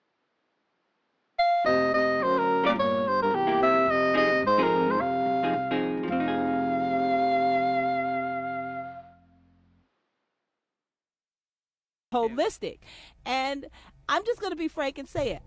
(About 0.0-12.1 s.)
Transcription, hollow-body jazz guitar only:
0, 0, Header, 1, 2, 480
1, 0, Start_track
1, 0, Key_signature, -4, "minor"
1, 0, Tempo, 278422
1, 928, Time_signature, 4, 2, 24, 8
1, 20897, End_track
2, 0, Start_track
2, 0, Title_t, "Hollow-body jazz guitar"
2, 0, Program_c, 0, 26
2, 4544, Note_on_c, 0, 61, 57
2, 4546, Note_on_c, 0, 55, 51
2, 4560, Note_on_c, 0, 70, 59
2, 4562, Note_on_c, 0, 65, 53
2, 4732, Note_off_c, 0, 61, 0
2, 4733, Note_off_c, 0, 55, 0
2, 4740, Note_off_c, 0, 70, 0
2, 4741, Note_off_c, 0, 65, 0
2, 5982, Note_on_c, 0, 58, 54
2, 5984, Note_on_c, 0, 64, 60
2, 6012, Note_on_c, 0, 67, 60
2, 6630, Note_off_c, 0, 58, 0
2, 6631, Note_off_c, 0, 64, 0
2, 6645, Note_off_c, 0, 67, 0
2, 7131, Note_on_c, 0, 53, 57
2, 7144, Note_on_c, 0, 60, 57
2, 7147, Note_on_c, 0, 63, 54
2, 7159, Note_on_c, 0, 68, 61
2, 7397, Note_off_c, 0, 53, 0
2, 7403, Note_off_c, 0, 60, 0
2, 7405, Note_off_c, 0, 63, 0
2, 7410, Note_off_c, 0, 68, 0
2, 7891, Note_on_c, 0, 53, 66
2, 7894, Note_on_c, 0, 60, 58
2, 7906, Note_on_c, 0, 63, 66
2, 7913, Note_on_c, 0, 68, 71
2, 8545, Note_off_c, 0, 53, 0
2, 8547, Note_off_c, 0, 60, 0
2, 8553, Note_off_c, 0, 63, 0
2, 8556, Note_off_c, 0, 68, 0
2, 9362, Note_on_c, 0, 53, 55
2, 9370, Note_on_c, 0, 60, 51
2, 9379, Note_on_c, 0, 63, 54
2, 9381, Note_on_c, 0, 68, 51
2, 9541, Note_off_c, 0, 53, 0
2, 9545, Note_off_c, 0, 60, 0
2, 9550, Note_off_c, 0, 63, 0
2, 9551, Note_off_c, 0, 68, 0
2, 9840, Note_on_c, 0, 53, 51
2, 9842, Note_on_c, 0, 60, 58
2, 9846, Note_on_c, 0, 63, 58
2, 9856, Note_on_c, 0, 68, 55
2, 10379, Note_off_c, 0, 53, 0
2, 10399, Note_on_c, 0, 53, 60
2, 10483, Note_off_c, 0, 60, 0
2, 10485, Note_off_c, 0, 63, 0
2, 10490, Note_off_c, 0, 68, 0
2, 10555, Note_on_c, 0, 60, 61
2, 10691, Note_on_c, 0, 63, 57
2, 10823, Note_on_c, 0, 68, 58
2, 16895, Note_off_c, 0, 53, 0
2, 16972, Note_off_c, 0, 60, 0
2, 17040, Note_off_c, 0, 63, 0
2, 17106, Note_off_c, 0, 68, 0
2, 20897, End_track
0, 0, End_of_file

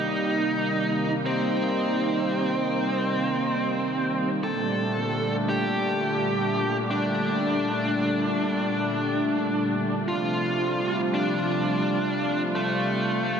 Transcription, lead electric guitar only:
0, 0, Header, 1, 2, 480
1, 0, Start_track
1, 0, Key_signature, -2, "minor"
1, 0, Tempo, 705882
1, 1097, Time_signature, 4, 2, 24, 8
1, 9109, End_track
2, 0, Start_track
2, 0, Title_t, "Lead electric guitar"
2, 0, Program_c, 0, 29
2, 0, Note_on_c, 0, 63, 90
2, 760, Note_off_c, 0, 63, 0
2, 855, Note_on_c, 0, 60, 98
2, 2920, Note_off_c, 0, 60, 0
2, 3015, Note_on_c, 0, 69, 95
2, 3640, Note_off_c, 0, 69, 0
2, 3736, Note_on_c, 0, 67, 86
2, 4600, Note_off_c, 0, 67, 0
2, 4696, Note_on_c, 0, 62, 95
2, 6760, Note_off_c, 0, 62, 0
2, 6856, Note_on_c, 0, 65, 96
2, 7480, Note_off_c, 0, 65, 0
2, 7577, Note_on_c, 0, 62, 89
2, 8441, Note_off_c, 0, 62, 0
2, 8536, Note_on_c, 0, 57, 97
2, 9109, Note_off_c, 0, 57, 0
2, 9109, End_track
0, 0, End_of_file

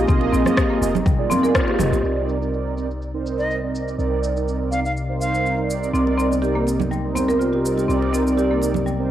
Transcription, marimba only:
0, 0, Header, 1, 2, 480
1, 0, Start_track
1, 0, Key_signature, -3, "minor"
1, 0, Tempo, 487805
1, 83, Time_signature, 4, 2, 24, 8
1, 8957, End_track
2, 0, Start_track
2, 0, Title_t, "Marimba"
2, 0, Program_c, 0, 12
2, 80, Note_on_c, 0, 60, 83
2, 151, Note_off_c, 0, 60, 0
2, 320, Note_on_c, 0, 60, 102
2, 391, Note_off_c, 0, 60, 0
2, 558, Note_on_c, 0, 67, 86
2, 683, Note_off_c, 0, 67, 0
2, 688, Note_on_c, 0, 58, 78
2, 790, Note_off_c, 0, 58, 0
2, 1041, Note_on_c, 0, 55, 81
2, 1112, Note_off_c, 0, 55, 0
2, 1278, Note_on_c, 0, 60, 104
2, 1397, Note_off_c, 0, 60, 0
2, 1411, Note_on_c, 0, 70, 100
2, 1516, Note_off_c, 0, 70, 0
2, 1521, Note_on_c, 0, 65, 81
2, 1638, Note_off_c, 0, 65, 0
2, 1651, Note_on_c, 0, 67, 78
2, 1751, Note_off_c, 0, 67, 0
2, 1893, Note_on_c, 0, 67, 76
2, 1992, Note_off_c, 0, 67, 0
2, 5840, Note_on_c, 0, 60, 71
2, 5911, Note_off_c, 0, 60, 0
2, 6075, Note_on_c, 0, 60, 91
2, 6149, Note_off_c, 0, 60, 0
2, 6317, Note_on_c, 0, 67, 75
2, 6443, Note_off_c, 0, 67, 0
2, 6448, Note_on_c, 0, 58, 69
2, 6549, Note_off_c, 0, 58, 0
2, 6801, Note_on_c, 0, 55, 76
2, 6871, Note_off_c, 0, 55, 0
2, 7039, Note_on_c, 0, 60, 91
2, 7157, Note_off_c, 0, 60, 0
2, 7167, Note_on_c, 0, 70, 88
2, 7274, Note_off_c, 0, 70, 0
2, 7277, Note_on_c, 0, 65, 73
2, 7396, Note_off_c, 0, 65, 0
2, 7407, Note_on_c, 0, 67, 70
2, 7509, Note_off_c, 0, 67, 0
2, 7649, Note_on_c, 0, 67, 67
2, 7750, Note_off_c, 0, 67, 0
2, 7758, Note_on_c, 0, 60, 72
2, 7830, Note_off_c, 0, 60, 0
2, 8000, Note_on_c, 0, 60, 91
2, 8071, Note_off_c, 0, 60, 0
2, 8241, Note_on_c, 0, 67, 76
2, 8364, Note_off_c, 0, 67, 0
2, 8372, Note_on_c, 0, 58, 68
2, 8471, Note_off_c, 0, 58, 0
2, 8720, Note_on_c, 0, 55, 73
2, 8791, Note_off_c, 0, 55, 0
2, 8957, End_track
0, 0, End_of_file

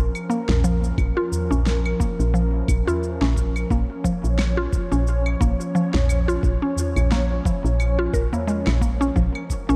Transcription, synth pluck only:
0, 0, Header, 1, 2, 480
1, 0, Start_track
1, 0, Key_signature, -5, "minor"
1, 0, Tempo, 681818
1, 690, Time_signature, 4, 2, 24, 8
1, 6865, End_track
2, 0, Start_track
2, 0, Title_t, "Synth pluck"
2, 0, Program_c, 0, 84
2, 209, Note_on_c, 0, 58, 79
2, 287, Note_off_c, 0, 58, 0
2, 451, Note_on_c, 0, 53, 77
2, 813, Note_off_c, 0, 53, 0
2, 822, Note_on_c, 0, 65, 98
2, 1050, Note_off_c, 0, 65, 0
2, 1060, Note_on_c, 0, 61, 74
2, 1123, Note_off_c, 0, 61, 0
2, 1407, Note_on_c, 0, 58, 73
2, 1486, Note_off_c, 0, 58, 0
2, 1646, Note_on_c, 0, 53, 78
2, 2010, Note_off_c, 0, 53, 0
2, 2024, Note_on_c, 0, 65, 91
2, 2251, Note_off_c, 0, 65, 0
2, 2263, Note_on_c, 0, 61, 78
2, 2324, Note_off_c, 0, 61, 0
2, 2610, Note_on_c, 0, 58, 80
2, 2687, Note_off_c, 0, 58, 0
2, 2846, Note_on_c, 0, 53, 80
2, 3210, Note_off_c, 0, 53, 0
2, 3220, Note_on_c, 0, 65, 105
2, 3449, Note_off_c, 0, 65, 0
2, 3461, Note_on_c, 0, 61, 80
2, 3523, Note_off_c, 0, 61, 0
2, 3806, Note_on_c, 0, 58, 79
2, 3885, Note_off_c, 0, 58, 0
2, 4048, Note_on_c, 0, 53, 76
2, 4411, Note_off_c, 0, 53, 0
2, 4423, Note_on_c, 0, 65, 96
2, 4650, Note_off_c, 0, 65, 0
2, 4662, Note_on_c, 0, 61, 76
2, 4723, Note_off_c, 0, 61, 0
2, 5010, Note_on_c, 0, 58, 86
2, 5087, Note_off_c, 0, 58, 0
2, 5249, Note_on_c, 0, 53, 76
2, 5612, Note_off_c, 0, 53, 0
2, 5623, Note_on_c, 0, 65, 100
2, 5718, Note_off_c, 0, 65, 0
2, 5727, Note_on_c, 0, 70, 79
2, 5857, Note_off_c, 0, 70, 0
2, 5863, Note_on_c, 0, 58, 74
2, 5963, Note_off_c, 0, 58, 0
2, 5966, Note_on_c, 0, 56, 75
2, 6090, Note_off_c, 0, 56, 0
2, 6205, Note_on_c, 0, 58, 75
2, 6336, Note_off_c, 0, 58, 0
2, 6341, Note_on_c, 0, 61, 99
2, 6437, Note_off_c, 0, 61, 0
2, 6448, Note_on_c, 0, 53, 78
2, 6811, Note_off_c, 0, 53, 0
2, 6822, Note_on_c, 0, 61, 94
2, 6865, Note_off_c, 0, 61, 0
2, 6865, End_track
0, 0, End_of_file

